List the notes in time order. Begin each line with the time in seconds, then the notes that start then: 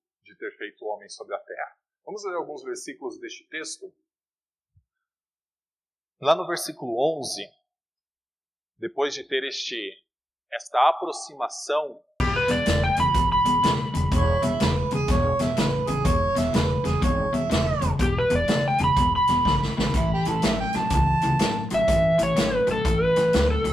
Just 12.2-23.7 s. Already playing: E1 E2
12.20 B2 G4
12.36 B4
12.48 E1 E2 B2 D5, closed hi-hat
12.66 E1 E2 C#3, snare, closed hi-hat
12.84 G5
12.96 E1 E2 C#3 B5, closed hi-hat
13.14 G#1 E2 B2, kick, closed hi-hat
13.32 B5
13.45 G#1 E2 B2, closed hi-hat
13.63 E1 E2 C#3, snare, closed hi-hat
13.94 E1 E2 C#3, closed hi-hat
14.12 E1 E2 B2 C#5, kick, closed hi-hat
14.42 E1 E2 B2 E5, closed hi-hat
14.60 E1 E2 C#3 B4, snare, closed hi-hat
14.91 E1 E2 C#3 G#4, closed hi-hat
15.08 E1 E2 B2 C#5, kick, snare, closed hi-hat
15.39 E1 E2 B2 E5, snare, closed hi-hat
15.57 A1 E2 C#3 B4, snare, closed hi-hat
15.87 A1 E2 C#3 G#4, closed hi-hat
16.05 E1 E2 B2 C#5, kick, closed hi-hat
16.35 E1 E2 B2 E5, snare, closed hi-hat
16.53 E1 E2 C#3 B4, snare, closed hi-hat
16.84 E1 E2 C#3 G#4, snare, closed hi-hat
17.02 G#1 E2 B2 C#5, kick, closed hi-hat
17.33 G#1 E2 B2 E5, closed hi-hat
17.50 E1 E2 C#3 E5, snare, closed hi-hat
17.81 E1 E2 C#3, closed hi-hat
17.99 E1 E2 B2 G4, kick, closed hi-hat
18.18 B4
18.30 E1 E2 B2, closed hi-hat
18.35 D5
18.48 E1 E2 C#3, snare, closed hi-hat
18.68 G5
18.78 E1 E2 C#3, closed hi-hat
18.84 B5
18.97 E1 E2 B2, kick, closed hi-hat
19.16 B5
19.27 E1 E2 B2, snare, closed hi-hat
19.45 A1 E2 C#3, kick, snare
19.63 snare
19.77 A1 E2 C#3, snare
19.94 A1 A2 E3 E4, kick, closed hi-hat
20.13 G4
20.25 A1 A2 E3 A4, closed hi-hat
20.42 A1 A2 F#3 E5, snare, closed hi-hat
20.60 G5
20.73 A1 A2 F#3 A5, snare, closed hi-hat
20.90 C#2 A2 A5, kick, closed hi-hat
20.94 E3
21.21 C#2 A2 E3, closed hi-hat
21.39 A1 A2 F#3, snare, closed hi-hat
21.70 A1 A2 F#3, closed hi-hat
21.74 E5
21.88 A1 A2 E3, kick, closed hi-hat
22.18 A1 A2 E3, closed hi-hat
22.23 C#5
22.36 A1 A2 F#3, snare, closed hi-hat
22.55 B4
22.67 A1 A2 F#3, closed hi-hat
22.72 A4
22.85 A1 A2 E3, kick, closed hi-hat
23.03 B4
23.16 A1 A2 E3, snare, closed hi-hat
23.33 D2 A2 F#3, snare, closed hi-hat
23.51 A4
23.64 D2 A2 F#3, closed hi-hat